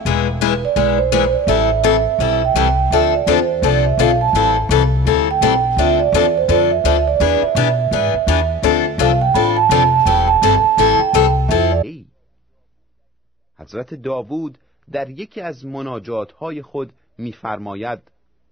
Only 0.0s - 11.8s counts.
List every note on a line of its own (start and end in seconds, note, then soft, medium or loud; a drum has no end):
0.05 0.62 E1 medium
0.05 0.26 E3 medium
0.05 0.26 G#3 medium
0.05 0.27 B3 medium
0.05 0.27 E4 medium
0.05 0.27 G#4 medium
0.41 0.52 E3 medium
0.41 0.52 G#3 medium
0.41 0.52 B3 medium
0.41 0.53 E4 medium
0.41 0.53 G#4 medium
0.41 0.63 B4 medium
0.65 1.00 D5 medium
0.76 1.33 B1 medium
0.76 0.97 E3 medium
0.76 0.97 G#3 medium
0.76 0.98 B3 medium
0.76 0.98 E4 medium
0.76 0.98 G#4 medium
0.98 1.35 C5 medium
1.12 1.23 E3 medium
1.12 1.23 G#3 medium
1.12 1.24 B3 medium
1.12 1.24 E4 medium
1.12 1.24 G#4 medium
1.33 1.48 D5 medium
1.47 2.05 A1 medium
1.47 1.69 E3 medium
1.47 1.69 G3 medium
1.47 1.69 C4 medium
1.47 1.69 E4 medium
1.47 1.69 A4 medium
1.47 2.51 E5 loud
1.84 1.95 E3 medium
1.84 1.95 G3 medium
1.84 1.95 C4 medium
1.84 1.95 E4 medium
1.84 1.95 A4 medium
2.18 2.49 B1 medium
2.18 2.41 E3 medium
2.18 2.41 G3 medium
2.18 2.41 C4 medium
2.18 2.41 E4 medium
2.18 2.41 A4 medium
2.45 2.89 G5 medium
2.54 2.85 C2 medium
2.54 2.67 E3 medium
2.54 2.67 G3 medium
2.54 2.67 C4 medium
2.54 2.67 E4 medium
2.54 2.67 A4 loud
2.90 3.26 D2 medium
2.90 3.13 D3 medium
2.90 3.13 F3 medium
2.90 3.13 C4 medium
2.90 3.13 D4 medium
2.90 3.13 A4 medium
2.90 3.12 E5 medium
3.15 3.28 D5 medium
3.27 3.61 E2 medium
3.27 3.38 D3 medium
3.27 3.38 F3 medium
3.27 3.38 C4 medium
3.27 3.39 D4 medium
3.27 3.39 A4 medium
3.27 3.61 C5 medium
3.62 3.97 C2 medium
3.62 3.84 D3 medium
3.62 3.84 F3 medium
3.62 3.84 C4 medium
3.62 3.84 D4 medium
3.62 3.84 A4 medium
3.62 3.84 D5 medium
3.86 3.92 E5 medium
3.97 4.32 B1 medium
3.97 4.10 D3 medium
3.97 4.10 F3 medium
3.97 4.10 C4 medium
3.97 4.10 D4 medium
3.97 4.10 A4 medium
3.97 4.20 F5 medium
4.21 4.54 A5 medium
4.33 4.68 A1 medium
4.33 4.55 E3 medium
4.33 4.56 G3 medium
4.33 4.56 C4 medium
4.33 4.56 E4 medium
4.33 4.56 A4 medium
4.69 5.04 C2 medium
4.69 4.81 E3 medium
4.69 4.82 G3 medium
4.69 4.82 C4 medium
4.69 4.82 E4 medium
4.69 4.82 A4 loud
5.05 5.40 D2 medium
5.05 5.27 E3 medium
5.05 5.27 G3 medium
5.05 5.27 C4 medium
5.05 5.27 E4 medium
5.05 5.27 A4 medium
5.31 5.80 G5 loud
5.41 5.76 B1 medium
5.41 5.53 E3 medium
5.41 5.53 G3 medium
5.41 5.53 C4 medium
5.41 5.53 E4 medium
5.41 5.53 A4 loud
5.76 6.12 D2 medium
5.76 5.99 D3 medium
5.76 5.99 F3 medium
5.76 5.99 C4 medium
5.76 5.99 D4 medium
5.76 5.99 A4 medium
5.76 5.99 E5 loud
6.00 6.36 D5 loud
6.12 6.47 E2 medium
6.12 6.25 D3 medium
6.12 6.25 F3 medium
6.12 6.25 C4 medium
6.12 6.25 D4 medium
6.12 6.25 A4 medium
6.38 6.50 C5 medium
6.48 6.83 F2 medium
6.48 6.70 D3 medium
6.48 6.70 F3 medium
6.48 6.70 C4 medium
6.48 6.70 D4 medium
6.48 6.70 A4 medium
6.48 6.60 D5 loud
6.71 7.04 E5 medium
6.84 7.19 D2 medium
6.84 6.96 D3 medium
6.84 6.96 F3 medium
6.84 6.96 C4 medium
6.84 6.96 D4 medium
6.84 6.96 A4 loud
7.08 7.44 D5 medium
7.20 7.41 E2 medium
7.20 7.41 E3 medium
7.20 7.41 B3 medium
7.20 7.42 D4 medium
7.20 7.42 G#4 medium
7.41 8.46 E5 medium
7.41 muted upright bass stroke soft
7.55 7.90 B2 medium
7.55 7.67 E3 medium
7.55 7.67 B3 medium
7.55 7.68 D4 medium
7.55 7.68 G#4 medium
7.91 8.12 G#2 medium
7.91 8.13 E3 medium
7.91 8.13 B3 medium
7.91 8.13 D4 medium
7.91 8.13 G#4 medium
8.14 muted upright bass stroke soft
8.27 8.62 E2 medium
8.27 8.39 E3 medium
8.27 8.39 B3 medium
8.27 8.39 D4 medium
8.27 8.39 G#4 medium
8.62 8.97 D2 medium
8.62 8.84 D3 medium
8.62 8.84 F3 medium
8.62 8.85 C4 medium
8.62 8.85 D4 medium
8.62 8.85 A4 medium
8.98 9.33 C2 medium
8.98 9.10 D3 medium
8.98 9.10 F3 medium
8.98 9.11 C4 medium
8.98 9.11 D4 medium
8.98 9.11 A4 medium
8.98 9.20 F5 medium
9.21 9.36 G5 loud
9.34 9.69 A1 medium
9.34 9.56 D3 medium
9.34 9.56 F3 medium
9.34 9.56 C4 medium
9.34 9.56 D4 medium
9.34 9.56 A4 medium
9.34 9.55 B5 loud
9.57 10.08 A5 medium
9.69 10.05 F1 medium
9.69 9.82 D3 medium
9.69 9.82 F3 medium
9.69 9.82 C4 medium
9.69 9.82 D4 medium
9.69 9.82 A4 medium
10.05 10.41 E1 medium
10.05 10.27 E3 medium
10.05 10.28 G3 medium
10.05 10.28 C4 medium
10.05 10.28 E4 medium
10.05 10.28 A4 medium
10.05 10.26 G5 medium
10.28 10.96 A5 loud
10.42 10.63 G1 medium
10.42 10.54 E3 medium
10.42 10.54 G3 medium
10.42 10.54 C4 medium
10.42 10.54 E4 medium
10.42 10.54 A4 medium
10.64 muted upright bass stroke soft
10.77 10.98 A1 medium
10.77 10.99 E3 medium
10.77 10.99 G3 medium
10.77 10.99 C4 medium
10.77 11.00 E4 medium
10.77 11.00 A4 medium
10.99 11.33 G5 medium
10.99 muted upright bass stroke soft
11.13 11.48 C2 medium
11.13 11.25 E3 medium
11.13 11.25 G3 medium
11.13 11.25 C4 medium
11.13 11.25 E4 medium
11.13 11.26 A4 loud
11.48 11.83 F2 medium
11.48 11.71 F3 medium
11.48 11.71 C4 medium
11.48 11.71 E4 medium
11.48 11.71 A4 medium
11.48 11.70 E5 medium
11.72 11.83 D5 medium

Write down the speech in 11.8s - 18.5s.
ای حضرت داوود در یکی از مناجات های خود میفرماید